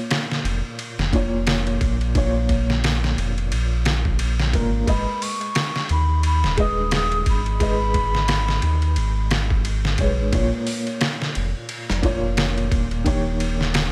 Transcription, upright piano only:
Already playing: A#2 A#3 F4 C#5
1.12 A#2 A#3 F4 C#5
2.15 A#2 A#3 F4 C#5
4.53 A#2 A#3 F4 A#4
4.86 G#3 G#4 B4 D#5
6.57 G#3 G#4 B4 D#5
7.59 G#3 G#4 B4 D#5
9.99 G#3 G#4 B4 C#5
10.32 A#2 A#3 F4 C#5
12.02 A#2 A#3 F4 C#5
13.04 D#3 A#3 G4 C#5

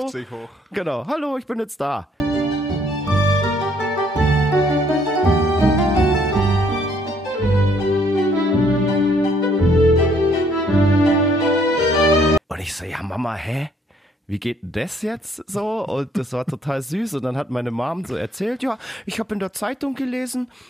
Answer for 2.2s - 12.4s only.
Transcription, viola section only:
2.34 A#3 G4
2.71 A3 F#4
3.44 A#3 G4
3.81 A#3 G4
4.53 D4 F#4
4.89 D4 F#4
5.25 A#3 D#4
5.61 A3 D#4
5.97 C4 D#4
6.70 A#3 D4
7.07 A#3 D4
7.25 C5
7.34 A4
7.43 B4
7.80 G4
8.16 F#4
8.35 E4
8.52 D4
9.42 B4
9.53 G4
9.61 A4
9.97 G4
10.05 A4
10.12 G4
10.34 F#4
10.51 E4
10.69 D4
11.41 B4
11.78 A#4
11.95 D5
12.13 D#5

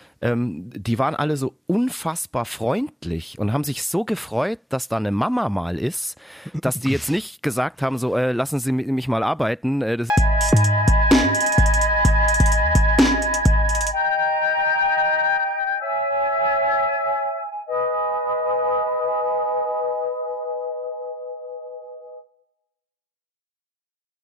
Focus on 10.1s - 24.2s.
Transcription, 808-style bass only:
10.17 G#1
10.53 G#2
10.88 G#1
11.23 G#2
11.58 G#1
12.05 G#1
12.40 G#1
12.64 D#2
12.75 G#1
13.46 G#1
13.81 G1

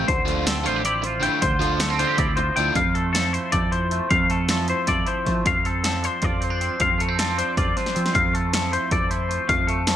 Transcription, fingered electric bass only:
0.08 D2
0.67 A1
1.43 D2
2.18 D2
2.57 D2
2.75 F2
3.53 F2
4.11 F2
4.88 F2
5.27 F3
5.46 F2
6.23 F2
6.80 F2
7.58 F2
7.96 F3
8.15 F2
8.92 F2
9.49 F2

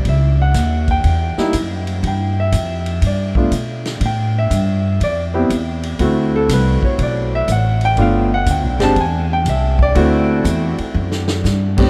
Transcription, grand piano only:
0.09 E5
0.42 F#5
0.91 G5
1.38 G3 A#3 D#4 E4
2.07 G5
2.40 E5
3.07 D5
3.37 A3 B3 D4 F4
4.06 G5
4.38 E5
5.04 D5
5.34 B3 C4 E4 G4
6.00 A3 C4 E4 F#4
6.36 A4
6.53 B4
6.85 C#5
7.03 D5
7.35 E5
7.52 F#5
7.85 G5
7.98 A3 B3 D4 F4 F5
8.34 F#5
8.51 G5
8.80 G#3 C4 D4 G4 A5
9.01 G#5
9.33 G5
9.49 E5
9.82 D5
9.95 A3 C4 E4 F#4
11.77 A2 B3 C4 D4 G4

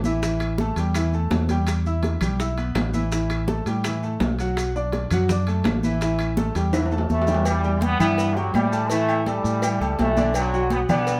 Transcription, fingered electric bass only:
Already playing: A1
0.76 E2
1.31 E2
2.21 B1
2.75 A1
3.66 A2
4.20 B1
5.11 F#2
5.65 A1
6.55 E2
7.10 E2
7.99 G2
8.54 A2
9.44 A2
9.80 C#2
9.99 B1
10.89 B2

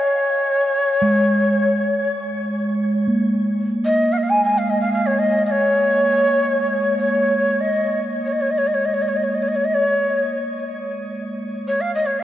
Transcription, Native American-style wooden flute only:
Already playing: C#5
3.85 D#5
4.12 F5
4.18 D#5
4.23 F5
4.30 G#5
4.44 G#5
4.58 F5
4.70 D#5
4.81 F5
4.93 F5
5.06 C#5
5.19 D#5
5.46 D#5
5.51 C#5
6.98 C#5
7.61 D#5
8.26 C#5
8.32 D#5
8.41 C#5
8.51 D#5
8.58 C#5
8.67 D#5
8.74 C#5
8.85 D#5
8.94 C#5
9.02 D#5
9.08 C#5
9.16 D#5
9.23 C#5
9.34 D#5
9.42 C#5
9.48 D#5
9.55 C#5
9.64 D#5
9.74 C#5
11.67 C#5
11.81 F5
11.95 D#5
12.06 C#5
12.20 F5

